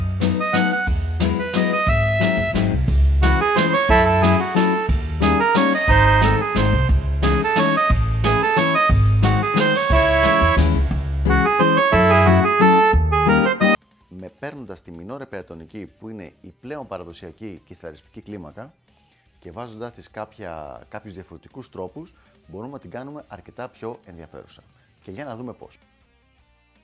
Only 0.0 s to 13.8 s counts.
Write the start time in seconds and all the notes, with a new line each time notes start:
Already playing: F#2
0.20 F#3 A3 B3 D#4, snare, ride
0.40 D#5
0.53 F#3 A3 B3 D#4 F#5, snare, ride
0.72 F#5
0.87 E2, kick, ride
1.20 F#3 G#3 B3 E4, snare, ride
1.39 B4
1.53 F#3 G#3 B3 E4 D#5, snare, ride
1.73 D#5
1.86 G#1 E5, kick, ride
2.19 F#3 G#3 C4 D#4, snare, ride
2.37 F#1
2.53 G#1 F#3 G#3 C4 D#4, snare, ride
2.71 C2
2.88 C#2, kick, ride
3.22 E3 G#3 C#4 E4 F#4, snare, ride
3.41 G#4
3.56 E3 G#3 C#4 E4 C5, snare, ride
3.73 C#5, ride
3.89 F#2 E4 A4, kick, ride
4.05 A4
4.22 F#3 A3 C#4 E4 G#4, snare, ride
4.40 F#4
4.54 F#3 A3 C#4 E4 A4, snare, ride
4.89 D#2, kick, ride
5.20 G3 A#3 C#4 D#4 G#4, snare, ride
5.40 A#4
5.54 G3 A#3 C#4 D#4 C#5, snare, ride
5.72 D#5, ride
5.87 G#1 D#4 C5, kick, ride
6.07 C5
6.21 D#3 G#3 C4 D#4 A4, snare, ride
6.41 G#4
6.54 G#1 D#3 G#3 C4 D#4 C5, snare, ride
6.73 C2
6.89 C#2, kick, ride
7.22 E3 G#3 C#4 D#4 G#4, snare, ride
7.44 A4
7.56 E3 G#3 C#4 D#4 C#5, snare, ride
7.73 D#5, ride
7.89 A1, kick, ride
8.24 E3 A3 C#4 E4 G#4, snare, ride
8.42 A4
8.56 E3 A3 C#4 E4 C#5, snare, ride
8.75 D#5
8.89 G#1, kick, ride
9.22 D#3 G#3 C4 D#4 F#4, snare, ride
9.42 G#4
9.54 D#3 G#3 C4 D#4, snare, ride
9.60 C5
9.74 C#5, ride
9.90 C#2 E4, kick, ride
9.94 C#5
10.23 E3 G#3 C#4 E4, snare, ride
10.41 E2
10.56 D#2 E3 G#3 C#4 E4, snare, ride
10.74 C#2
10.91 C#2
11.25 E3 G#3 C#4 E4 G#4
11.29 F#4
11.45 G#4
11.59 E3 G#3 C#4 E4 G#4 C5
11.77 C#5
11.92 F#2 E4 A4
12.10 G#4
12.26 F#3 A3 C#4 E4 F#4
12.44 G#4
12.59 F#3 A3 C#4 E4 F#4 A4
12.93 D#2
13.12 G#4
13.26 G3 A#3 C#4 D#4 G4 A#4
13.45 C5
13.60 G3 A#3 C#4 D#4 G4 D#5